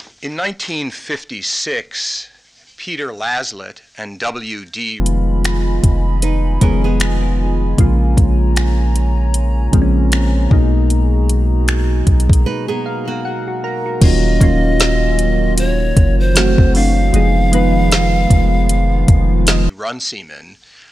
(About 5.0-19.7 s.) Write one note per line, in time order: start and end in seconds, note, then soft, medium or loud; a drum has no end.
5.00 5.80 F1 loud
5.00 5.73 D#3 medium
5.00 5.74 F3 medium
5.00 5.74 G#3 medium
5.00 5.75 B3 medium
5.00 5.75 F4 medium
5.00 10.47 F4 medium
5.00 7.75 D#5 medium
5.00 13.98 G#5 medium
5.00 7.75 B5 medium
5.06 closed hi-hat medium
5.44 finger snap medium
5.44 closed hi-hat medium
5.83 6.58 F1 medium
5.83 kick medium
5.83 closed hi-hat medium
6.22 6.60 D#4 medium
6.22 6.60 B4 medium
6.22 closed hi-hat medium
6.61 7.74 F1 medium
6.61 7.40 D#3 medium
6.61 7.41 F3 medium
6.61 7.41 G#3 medium
6.61 7.41 B3 medium
6.61 6.83 C#4 medium
6.61 7.42 G#4 medium
6.61 6.83 A#4 medium
6.61 kick medium
6.61 closed hi-hat medium
6.84 7.75 B3 medium
6.84 7.74 G#4 medium
7.00 finger snap loud
7.00 closed hi-hat medium
7.77 8.16 A#1 loud
7.77 7.85 C3 medium
7.77 8.85 F3 medium
7.77 8.86 G#3 medium
7.77 8.86 A#3 medium
7.77 8.87 F4 medium
7.77 10.48 C#5 medium
7.77 12.03 A#5 medium
7.77 kick loud
7.77 closed hi-hat medium
7.84 8.88 C#3 medium
8.17 9.69 A#1 medium
8.17 kick medium
8.17 closed hi-hat medium
8.56 finger snap medium
8.56 closed hi-hat medium
8.96 closed hi-hat medium
9.34 closed hi-hat medium
9.72 10.48 A#1 medium
9.72 10.50 C#3 medium
9.72 10.51 F3 medium
9.72 10.50 G#3 medium
9.72 10.51 A#3 medium
9.72 9.82 C4 medium
9.72 kick medium
9.72 closed hi-hat medium
9.82 10.55 C#4 medium
10.12 finger snap loud
10.12 closed hi-hat medium
10.50 12.03 B1 loud
10.50 11.76 B2 medium
10.50 11.77 F#3 medium
10.50 11.77 G#3 medium
10.50 11.78 A#3 medium
10.50 11.78 D#4 medium
10.50 13.98 F#4 medium
10.50 13.98 G#4 medium
10.50 kick loud
10.90 closed hi-hat medium
11.29 closed hi-hat medium
11.68 finger snap medium
11.68 closed hi-hat medium
12.06 12.29 B1 medium
12.06 13.99 A#5 medium
12.06 kick medium
12.06 closed hi-hat medium
12.20 closed hi-hat medium
12.29 12.45 B1 loud
12.29 kick medium
12.29 closed hi-hat medium
12.46 12.68 D#4 medium
12.46 12.67 B4 medium
12.68 13.06 B3 medium
12.68 13.05 G#4 medium
12.86 13.22 F5 medium
13.08 13.98 A#3 medium
13.08 13.98 F#4 medium
13.25 13.61 F#5 medium
13.48 13.63 F#4 medium
13.64 13.85 A#4 medium
13.64 14.00 A#5 medium
13.86 14.23 F#4 medium
14.01 14.39 D#1 loud
14.01 14.30 D#3 medium
14.01 16.33 D#3 medium
14.01 16.33 F#3 medium
14.01 14.30 F#3 medium
14.01 16.33 A#3 medium
14.01 14.30 A#3 medium
14.01 16.33 C#4 medium
14.01 14.31 C#4 medium
14.01 16.33 F4 medium
14.01 14.31 F4 medium
14.01 15.54 D#5 loud
14.01 kick loud
14.01 closed hi-hat medium
14.01 crash medium
14.40 15.93 D#1 medium
14.40 15.47 D#3 medium
14.40 15.48 F#3 medium
14.40 15.48 A#3 medium
14.40 15.49 C#4 medium
14.40 15.49 F4 medium
14.40 kick medium
14.40 closed hi-hat medium
14.80 snare medium
14.80 closed hi-hat medium
15.19 closed hi-hat medium
15.58 16.15 C#5 loud
15.58 closed hi-hat medium
15.97 16.56 F#1 loud
15.97 kick medium
15.97 closed hi-hat medium
16.20 16.77 C5 loud
16.35 16.67 E3 medium
16.35 17.12 E3 medium
16.35 17.12 F#3 medium
16.35 16.68 F#3 medium
16.35 17.13 A3 medium
16.35 16.68 A3 medium
16.35 17.12 C4 medium
16.35 16.69 C4 medium
16.35 17.12 F#4 medium
16.35 16.69 F#4 medium
16.35 snare loud
16.35 closed hi-hat medium
16.58 17.11 F#1 loud
16.58 kick medium
16.74 17.03 E3 medium
16.74 17.03 F#3 medium
16.74 17.03 A3 medium
16.74 17.04 C4 medium
16.74 17.04 D4 medium
16.74 19.70 F5 loud
16.74 open hi-hat medium
17.13 18.26 F1 loud
17.13 19.70 D#3 medium
17.13 17.41 F3 medium
17.13 19.70 F3 medium
17.13 19.70 G#3 medium
17.13 17.42 G#3 medium
17.13 19.70 B3 medium
17.13 17.42 B3 medium
17.13 17.43 D#4 medium
17.13 19.70 F4 medium
17.13 17.43 G#4 medium
17.13 closed hi-hat medium
17.52 18.59 F3 medium
17.52 18.59 G#3 medium
17.52 18.60 B3 medium
17.52 18.60 D#4 medium
17.52 18.61 B4 medium
17.52 closed hi-hat medium
17.92 snare loud
17.92 closed hi-hat medium
18.30 19.05 F1 loud
18.30 kick medium
18.30 closed hi-hat medium
18.69 closed hi-hat medium
19.08 19.70 F1 loud
19.08 kick loud
19.08 closed hi-hat medium
19.47 19.69 D#5 medium
19.47 snare loud
19.47 closed hi-hat medium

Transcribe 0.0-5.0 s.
in 1956, Peter Laslett and W.D.